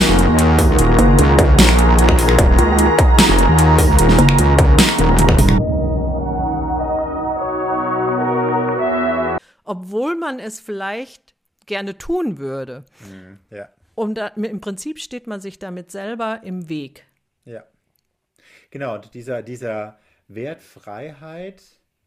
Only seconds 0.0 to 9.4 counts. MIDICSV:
0, 0, Header, 1, 8, 480
1, 0, Start_track
1, 0, Tempo, 400000
1, 943, Time_signature, 4, 2, 24, 8
1, 11257, End_track
2, 0, Start_track
2, 0, Title_t, "Violin section"
2, 0, Program_c, 0, 48
2, 6703, Note_on_c, 0, 75, 94
2, 7329, Note_off_c, 0, 75, 0
2, 7424, Note_on_c, 0, 78, 88
2, 8049, Note_off_c, 0, 78, 0
2, 8144, Note_on_c, 0, 75, 88
2, 8769, Note_off_c, 0, 75, 0
2, 8863, Note_on_c, 0, 73, 90
2, 9729, Note_off_c, 0, 73, 0
2, 9823, Note_on_c, 0, 70, 88
2, 10449, Note_off_c, 0, 70, 0
2, 10543, Note_on_c, 0, 76, 96
2, 11169, Note_off_c, 0, 76, 0
2, 11257, End_track
3, 0, Start_track
3, 0, Title_t, "Ambient pad"
3, 0, Program_c, 1, 92
3, 0, Note_on_c, 1, 63, 85
3, 0, Note_on_c, 1, 70, 85
3, 0, Note_on_c, 1, 82, 94
3, 6689, Note_off_c, 1, 63, 0
3, 6704, Note_off_c, 1, 70, 0
3, 6704, Note_on_c, 1, 63, 80
3, 6727, Note_off_c, 1, 82, 0
3, 6844, Note_on_c, 1, 82, 73
3, 6934, Note_on_c, 1, 87, 85
3, 7320, Note_on_c, 1, 78, 88
3, 8623, Note_on_c, 1, 59, 85
3, 8723, Note_on_c, 1, 66, 88
3, 8808, Note_on_c, 1, 73, 80
3, 9391, Note_off_c, 1, 78, 0
3, 9392, Note_off_c, 1, 63, 0
3, 9392, Note_off_c, 1, 82, 0
3, 10545, Note_on_c, 1, 64, 93
3, 10631, Note_on_c, 1, 78, 75
3, 10646, Note_on_c, 1, 71, 81
3, 11003, Note_on_c, 1, 80, 71
3, 11257, Note_off_c, 1, 59, 0
3, 11257, Note_off_c, 1, 64, 0
3, 11257, Note_off_c, 1, 66, 0
3, 11257, Note_off_c, 1, 71, 0
3, 11257, Note_off_c, 1, 73, 0
3, 11257, Note_off_c, 1, 78, 0
3, 11257, Note_off_c, 1, 80, 0
3, 11257, Note_off_c, 1, 87, 0
3, 11257, End_track
4, 0, Start_track
4, 0, Title_t, "String section"
4, 0, Program_c, 2, 48
4, 0, Note_on_c, 2, 51, 80
4, 0, Note_on_c, 2, 58, 74
4, 0, Note_on_c, 2, 65, 73
4, 0, Note_on_c, 2, 66, 75
4, 0, Note_on_c, 2, 68, 88
4, 6656, Note_off_c, 2, 51, 0
4, 6656, Note_off_c, 2, 58, 0
4, 6656, Note_off_c, 2, 65, 0
4, 6656, Note_off_c, 2, 66, 0
4, 6679, Note_off_c, 2, 68, 0
4, 6703, Note_on_c, 2, 39, 73
4, 6703, Note_on_c, 2, 51, 65
4, 6703, Note_on_c, 2, 61, 63
4, 6703, Note_on_c, 2, 70, 65
4, 6703, Note_on_c, 2, 78, 81
4, 8604, Note_off_c, 2, 39, 0
4, 8604, Note_off_c, 2, 51, 0
4, 8604, Note_off_c, 2, 61, 0
4, 8604, Note_off_c, 2, 70, 0
4, 8604, Note_off_c, 2, 78, 0
4, 8622, Note_on_c, 2, 54, 67
4, 8622, Note_on_c, 2, 78, 81
4, 8623, Note_on_c, 2, 47, 69
4, 8623, Note_on_c, 2, 63, 68
4, 8623, Note_on_c, 2, 66, 65
4, 10524, Note_off_c, 2, 47, 0
4, 10524, Note_off_c, 2, 54, 0
4, 10524, Note_off_c, 2, 63, 0
4, 10524, Note_off_c, 2, 78, 0
4, 10543, Note_on_c, 2, 40, 75
4, 10543, Note_on_c, 2, 52, 66
4, 10543, Note_on_c, 2, 68, 66
4, 10544, Note_on_c, 2, 59, 67
4, 11257, Note_off_c, 2, 40, 0
4, 11257, Note_off_c, 2, 52, 0
4, 11257, Note_off_c, 2, 59, 0
4, 11257, Note_off_c, 2, 66, 0
4, 11257, Note_off_c, 2, 68, 0
4, 11257, End_track
5, 0, Start_track
5, 0, Title_t, "Wobble bass"
5, 0, Program_c, 3, 39
5, 105, Note_on_c, 3, 29, 99
5, 326, Note_off_c, 3, 29, 0
5, 344, Note_on_c, 3, 39, 98
5, 805, Note_off_c, 3, 39, 0
5, 825, Note_on_c, 3, 37, 99
5, 924, Note_off_c, 3, 37, 0
5, 943, Note_on_c, 3, 27, 96
5, 1164, Note_off_c, 3, 27, 0
5, 1423, Note_on_c, 3, 37, 98
5, 1884, Note_off_c, 3, 37, 0
5, 1902, Note_on_c, 3, 34, 101
5, 2844, Note_off_c, 3, 34, 0
5, 2863, Note_on_c, 3, 27, 96
5, 3084, Note_off_c, 3, 27, 0
5, 3945, Note_on_c, 3, 29, 101
5, 4165, Note_off_c, 3, 29, 0
5, 4185, Note_on_c, 3, 39, 98
5, 4646, Note_off_c, 3, 39, 0
5, 4665, Note_on_c, 3, 37, 98
5, 4764, Note_off_c, 3, 37, 0
5, 4783, Note_on_c, 3, 27, 96
5, 5004, Note_off_c, 3, 27, 0
5, 5263, Note_on_c, 3, 37, 94
5, 5724, Note_off_c, 3, 37, 0
5, 5984, Note_on_c, 3, 27, 97
5, 6445, Note_off_c, 3, 27, 0
5, 11257, End_track
6, 0, Start_track
6, 0, Title_t, "Wobble bass"
6, 0, Program_c, 4, 39
6, 1183, Note_on_c, 4, 30, 97
6, 1404, Note_off_c, 4, 30, 0
6, 3103, Note_on_c, 4, 37, 95
6, 3446, Note_off_c, 4, 37, 0
6, 5023, Note_on_c, 4, 30, 97
6, 5244, Note_off_c, 4, 30, 0
6, 6464, Note_on_c, 4, 27, 97
6, 6684, Note_off_c, 4, 27, 0
6, 11257, End_track
7, 0, Start_track
7, 0, Title_t, "Impact"
7, 0, Program_c, 5, 103
7, 6703, Note_on_c, 5, 60, 65
7, 8623, Note_off_c, 5, 60, 0
7, 11257, End_track
8, 0, Start_track
8, 0, Title_t, "Drums"
8, 224, Note_on_c, 9, 42, 52
8, 344, Note_off_c, 9, 42, 0
8, 463, Note_on_c, 9, 42, 76
8, 583, Note_off_c, 9, 42, 0
8, 703, Note_on_c, 9, 36, 61
8, 703, Note_on_c, 9, 46, 89
8, 823, Note_off_c, 9, 36, 0
8, 823, Note_off_c, 9, 46, 0
8, 943, Note_on_c, 9, 42, 73
8, 1063, Note_off_c, 9, 42, 0
8, 1183, Note_on_c, 9, 42, 49
8, 1303, Note_off_c, 9, 42, 0
8, 1423, Note_on_c, 9, 42, 75
8, 1543, Note_off_c, 9, 42, 0
8, 1663, Note_on_c, 9, 36, 105
8, 1663, Note_on_c, 9, 42, 50
8, 1783, Note_off_c, 9, 36, 0
8, 1783, Note_off_c, 9, 42, 0
8, 1904, Note_on_c, 9, 38, 115
8, 1904, Note_on_c, 9, 42, 77
8, 2024, Note_off_c, 9, 38, 0
8, 2024, Note_off_c, 9, 42, 0
8, 2025, Note_on_c, 9, 26, 68
8, 2144, Note_on_c, 9, 42, 51
8, 2145, Note_off_c, 9, 26, 0
8, 2264, Note_off_c, 9, 42, 0
8, 2383, Note_on_c, 9, 42, 76
8, 2503, Note_off_c, 9, 42, 0
8, 2505, Note_on_c, 9, 26, 58
8, 2505, Note_on_c, 9, 36, 61
8, 2623, Note_on_c, 9, 46, 95
8, 2625, Note_off_c, 9, 26, 0
8, 2625, Note_off_c, 9, 36, 0
8, 2743, Note_off_c, 9, 46, 0
8, 2745, Note_on_c, 9, 26, 54
8, 2863, Note_on_c, 9, 36, 115
8, 2863, Note_on_c, 9, 42, 77
8, 2865, Note_off_c, 9, 26, 0
8, 2983, Note_off_c, 9, 36, 0
8, 2983, Note_off_c, 9, 42, 0
8, 3103, Note_on_c, 9, 42, 53
8, 3223, Note_off_c, 9, 42, 0
8, 3343, Note_on_c, 9, 42, 78
8, 3463, Note_off_c, 9, 42, 0
8, 3583, Note_on_c, 9, 36, 100
8, 3583, Note_on_c, 9, 42, 51
8, 3703, Note_off_c, 9, 36, 0
8, 3703, Note_off_c, 9, 42, 0
8, 3823, Note_on_c, 9, 38, 109
8, 3823, Note_on_c, 9, 42, 75
8, 3943, Note_off_c, 9, 38, 0
8, 3943, Note_off_c, 9, 42, 0
8, 4063, Note_on_c, 9, 42, 51
8, 4183, Note_off_c, 9, 42, 0
8, 4303, Note_on_c, 9, 42, 76
8, 4423, Note_off_c, 9, 42, 0
8, 4542, Note_on_c, 9, 46, 99
8, 4543, Note_on_c, 9, 36, 59
8, 4662, Note_off_c, 9, 46, 0
8, 4663, Note_off_c, 9, 36, 0
8, 4783, Note_on_c, 9, 42, 82
8, 4903, Note_off_c, 9, 42, 0
8, 4905, Note_on_c, 9, 38, 37
8, 5023, Note_on_c, 9, 42, 54
8, 5025, Note_off_c, 9, 38, 0
8, 5143, Note_off_c, 9, 42, 0
8, 5144, Note_on_c, 9, 26, 61
8, 5262, Note_on_c, 9, 42, 82
8, 5264, Note_off_c, 9, 26, 0
8, 5382, Note_off_c, 9, 42, 0
8, 5503, Note_on_c, 9, 36, 107
8, 5503, Note_on_c, 9, 42, 55
8, 5623, Note_off_c, 9, 36, 0
8, 5623, Note_off_c, 9, 42, 0
8, 5743, Note_on_c, 9, 38, 117
8, 5743, Note_on_c, 9, 42, 80
8, 5863, Note_off_c, 9, 38, 0
8, 5863, Note_off_c, 9, 42, 0
8, 5865, Note_on_c, 9, 26, 62
8, 5983, Note_on_c, 9, 42, 53
8, 5983, Note_on_c, 9, 48, 63
8, 5985, Note_off_c, 9, 26, 0
8, 6103, Note_off_c, 9, 42, 0
8, 6103, Note_off_c, 9, 48, 0
8, 6105, Note_on_c, 9, 48, 61
8, 6223, Note_on_c, 9, 42, 80
8, 6223, Note_on_c, 9, 47, 78
8, 6225, Note_off_c, 9, 48, 0
8, 6343, Note_off_c, 9, 42, 0
8, 6343, Note_off_c, 9, 47, 0
8, 6345, Note_on_c, 9, 26, 53
8, 6345, Note_on_c, 9, 36, 61
8, 6345, Note_on_c, 9, 47, 79
8, 6462, Note_on_c, 9, 45, 99
8, 6462, Note_on_c, 9, 46, 100
8, 6465, Note_off_c, 9, 26, 0
8, 6465, Note_off_c, 9, 36, 0
8, 6465, Note_off_c, 9, 47, 0
8, 6582, Note_off_c, 9, 45, 0
8, 6582, Note_off_c, 9, 46, 0
8, 6584, Note_on_c, 9, 26, 53
8, 6584, Note_on_c, 9, 45, 86
8, 6704, Note_off_c, 9, 26, 0
8, 6704, Note_off_c, 9, 45, 0
8, 8384, Note_on_c, 9, 26, 55
8, 8504, Note_off_c, 9, 26, 0
8, 9706, Note_on_c, 9, 26, 54
8, 9826, Note_off_c, 9, 26, 0
8, 10185, Note_on_c, 9, 26, 49
8, 10303, Note_on_c, 9, 42, 52
8, 10305, Note_off_c, 9, 26, 0
8, 10423, Note_off_c, 9, 42, 0
8, 10425, Note_on_c, 9, 26, 45
8, 10543, Note_on_c, 9, 42, 75
8, 10545, Note_off_c, 9, 26, 0
8, 10663, Note_off_c, 9, 42, 0
8, 10783, Note_on_c, 9, 42, 50
8, 10903, Note_off_c, 9, 42, 0
8, 11023, Note_on_c, 9, 42, 74
8, 11143, Note_off_c, 9, 42, 0
8, 11257, End_track
0, 0, End_of_file